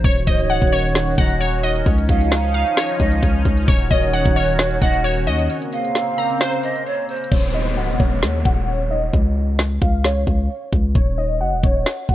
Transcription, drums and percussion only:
0.04 kick, closed hi-hat
0.16 closed hi-hat
0.27 kick, closed hi-hat
0.39 closed hi-hat
0.50 closed hi-hat
0.56 closed hi-hat
0.62 kick, closed hi-hat
0.67 closed hi-hat
0.72 closed hi-hat
0.84 closed hi-hat
0.95 snare, closed hi-hat
1.07 closed hi-hat
1.18 kick, closed hi-hat
1.30 closed hi-hat
1.63 closed hi-hat
1.76 closed hi-hat
1.86 kick, closed hi-hat
1.98 closed hi-hat
2.09 kick, closed hi-hat
2.21 closed hi-hat
2.32 snare, closed hi-hat
2.38 closed hi-hat
2.44 closed hi-hat
2.49 closed hi-hat
2.54 open hi-hat
2.66 closed hi-hat
2.77 snare, closed hi-hat
2.89 closed hi-hat
3.00 kick, closed hi-hat
3.12 closed hi-hat
3.23 kick
3.45 kick, closed hi-hat
3.57 closed hi-hat
3.68 kick, closed hi-hat
3.80 closed hi-hat
3.91 kick, closed hi-hat
4.03 closed hi-hat
4.13 closed hi-hat
4.19 closed hi-hat
4.25 kick, closed hi-hat
4.31 closed hi-hat
4.36 closed hi-hat
4.48 closed hi-hat
4.59 snare, closed hi-hat
4.71 closed hi-hat
4.82 kick, closed hi-hat
4.94 closed hi-hat
5.27 closed hi-hat
5.39 closed hi-hat
5.50 closed hi-hat
5.62 closed hi-hat
5.73 closed hi-hat
5.85 closed hi-hat
5.95 snare, closed hi-hat
6.18 open hi-hat
6.30 closed hi-hat
6.41 snare, closed hi-hat
6.53 closed hi-hat
6.63 closed hi-hat
6.76 closed hi-hat
7.09 closed hi-hat
7.17 closed hi-hat
7.24 closed hi-hat
7.32 kick, crash
8.00 kick
8.23 snare
8.45 kick
9.13 kick
9.59 snare
9.82 kick
10.04 snare
10.27 kick
10.73 kick
10.95 kick
11.63 kick
11.86 snare
12.09 kick

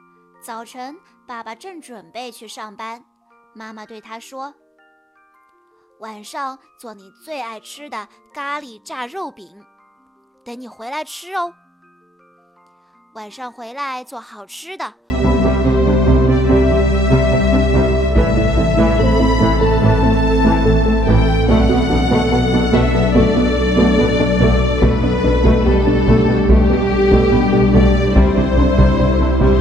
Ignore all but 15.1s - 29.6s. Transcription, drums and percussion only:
18.16 taiko
24.82 taiko
25.45 taiko
26.07 taiko
26.49 taiko
27.12 taiko
28.16 taiko
28.78 taiko
29.40 taiko

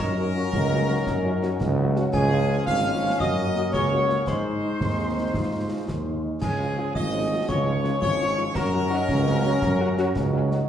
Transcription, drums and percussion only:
0.53 concert bass drum, snare
1.07 concert bass drum, snare
1.42 snare
1.60 concert bass drum, snare
1.96 snare
2.13 concert bass drum, snare, crash
2.67 concert bass drum, snare
3.20 concert bass drum, snare
3.56 snare
3.73 concert bass drum, snare
4.09 snare
4.27 concert bass drum, snare, crash
4.81 concert bass drum, snare
5.34 concert bass drum, snare
5.88 concert bass drum, snare
6.42 concert bass drum, snare, crash
6.95 concert bass drum, snare
7.49 concert bass drum, snare
7.84 snare
8.02 concert bass drum, snare
8.38 snare
8.55 concert bass drum, snare, crash
9.09 concert bass drum, snare
9.62 concert bass drum, snare
9.98 snare
10.16 concert bass drum, snare
10.51 snare

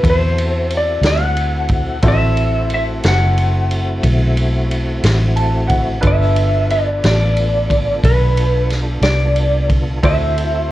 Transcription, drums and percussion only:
0.04 kick, ride
0.38 ride
0.70 ride
1.03 snare, ride
1.37 ride
1.68 kick, ride
2.02 kick, ride
2.37 ride
2.70 ride
3.03 snare, ride
3.37 ride
3.71 ride
4.04 kick, ride
4.37 ride
4.71 ride
5.04 snare, ride
5.37 ride
5.70 kick, ride
6.03 kick, ride
6.36 ride
6.70 ride
7.04 snare, ride
7.37 ride
7.70 kick, ride
8.04 kick, ride
8.37 ride
8.70 snare, ride
9.02 snare, ride
9.36 ride
9.70 kick, ride
10.03 kick, ride
10.38 ride

